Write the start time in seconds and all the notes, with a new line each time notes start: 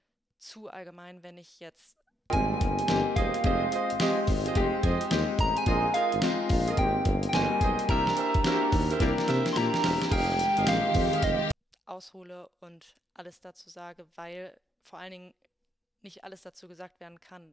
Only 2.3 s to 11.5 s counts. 2.33 G#1 G3 A#3 C4 D#4 G#5, kick, closed hi-hat
2.61 G1, kick, closed hi-hat
2.79 closed hi-hat
2.88 G1 A#3 C4 D#4 G4, snare, closed hi-hat
3.16 E1 G4 G#4 C5 D#5 F5, kick, closed hi-hat
3.34 closed hi-hat
3.44 F1 G#3 C4 D#4 F4 G4 G#4 C5 D#5, kick, closed hi-hat
3.72 F4 G#4 C5 D#5, closed hi-hat
3.90 G#1, closed hi-hat
4.00 G#3 C4 D#4 F4 G4 G#4 C5 D#5, snare, closed hi-hat
4.27 G#1, kick, open hi-hat
4.45 F4 G#4 C5 D#5, closed hi-hat
4.55 F1 G#3 C4 D#4 G4, kick, closed hi-hat
4.83 F2 F4 G#4 C5 D#5, kick, closed hi-hat
5.01 closed hi-hat
5.11 D#2 G#3 C4 D#4 G4, snare, closed hi-hat
5.39 A1 A#5, kick, closed hi-hat
5.57 G#5, closed hi-hat
5.66 A#1 G#3 C4 D#4 F4 G#4 A#4 D#5 G#5, kick, closed hi-hat
5.94 F4 G#4 A#4 D#5 F5, closed hi-hat
6.12 G#1, closed hi-hat
6.22 G#3 C4 D#4 F4, snare, closed hi-hat
6.49 A#1, kick, open hi-hat
6.68 F4 G#4 A#4 D#5, closed hi-hat
6.77 G#1 A#3 C4 D#4 G4 G5, kick, closed hi-hat
7.05 G1, kick, closed hi-hat
7.23 closed hi-hat
7.29 G5, closed hi-hat
7.33 G1 A#3 C4 D#4 F#4 G#5, snare
7.42 G3
7.61 B1 G4 G#4 C5 D#5, kick, closed hi-hat
7.79 closed hi-hat
7.89 C2 A#3 D4 E4 G4 A#4 C5 E5 A#5, kick, closed hi-hat
8.07 snare
8.17 G4 A#4 C5 E5, closed hi-hat
8.34 D#2, kick, closed hi-hat
8.44 A#3 D4 E4 F#4 G4 A#4 C5 E5, snare, closed hi-hat
8.53 G4
8.72 D#2, kick, open hi-hat
8.91 G4 A#4 C5 E5, closed hi-hat
9.00 C2 A#3 D4 E4 G4, kick, snare, closed hi-hat
9.18 snare
9.28 C3 G4 A#4 C5 E5, snare, closed hi-hat
9.46 snare, closed hi-hat
9.53 A#2 A#3 D4 C6, snare, closed hi-hat
9.57 E4 G4 A#5
9.74 snare
9.83 E1 G4 A#4 C5 E5, snare, open hi-hat
10.02 snare, closed hi-hat
10.11 F1 D#3 G#3 G4 G#4 D#5 F5 G5, kick, closed hi-hat, crash, tambourine
10.39 closed hi-hat, tambourine
10.57 G#1 G4 G#4 D#5 F5, closed hi-hat
10.67 A#1 G#3 C4 D#4 G4 F5, snare, closed hi-hat, tambourine
10.94 F2 G#3 C4 D#4 G4, kick, open hi-hat, tambourine
11.13 G4 G#4 D#5 F5, closed hi-hat
11.22 F1 D#5, kick, closed hi-hat, tambourine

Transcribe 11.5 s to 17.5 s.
aushole und alles dazu sage, weil vor allen Dingen nicht alles dazu gesagt werden kann.